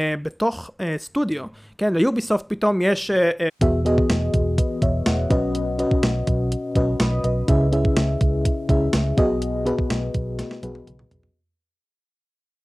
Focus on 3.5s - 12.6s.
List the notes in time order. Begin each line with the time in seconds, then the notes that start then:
3.61 E1 E3 B3 F#4 G#4 E5, kick, closed hi-hat
3.85 B3 F#4 G#4 D#5, closed hi-hat
3.98 kick
4.10 E1, snare, closed hi-hat
4.34 E1, kick, closed hi-hat
4.58 B4 D#5, kick, closed hi-hat
4.82 E1 C#5 E5, kick, closed hi-hat
5.06 E1 D#5 F#5, snare, closed hi-hat
5.30 B1 B2 C#4 F#4 B4 D#5, kick, closed hi-hat
5.55 closed hi-hat
5.79 C#4 F#4 B4 D#5, closed hi-hat
5.91 kick
6.03 B1, snare, closed hi-hat
6.27 B1, kick, closed hi-hat
6.52 closed hi-hat
6.75 B1 C#4 F#4 B4 D#5, kick, closed hi-hat
7.00 B1 B5 D#6, snare, closed hi-hat
7.24 B1 B4 D#5, closed hi-hat
7.48 C#2 C#3 C#4 E4 G#4 E5, kick, closed hi-hat
7.72 C#4 E4 G#4 E5, closed hi-hat
7.85 kick
7.97 C#2, snare, closed hi-hat
8.21 C#2, kick, closed hi-hat
8.45 kick, closed hi-hat
8.69 C#2 C#4 E4 G#4 E5, kick, closed hi-hat
8.93 C#2, snare, closed hi-hat
9.17 B1 B2 B3 F#4 G#4 D#5, kick, closed hi-hat
9.42 closed hi-hat
9.65 B3 F#4 G#4 B4, closed hi-hat
9.79 kick
9.90 B1, snare, closed hi-hat
10.14 B1, kick, closed hi-hat
10.39 snare, closed hi-hat
10.51 snare
10.62 B1 B3 F#4 G#4 B4, closed hi-hat, high tom
10.75 high tom
10.87 B1, closed hi-hat, mid tom
10.99 mid tom
11.11 B1, closed hi-hat, floor tom
11.23 floor tom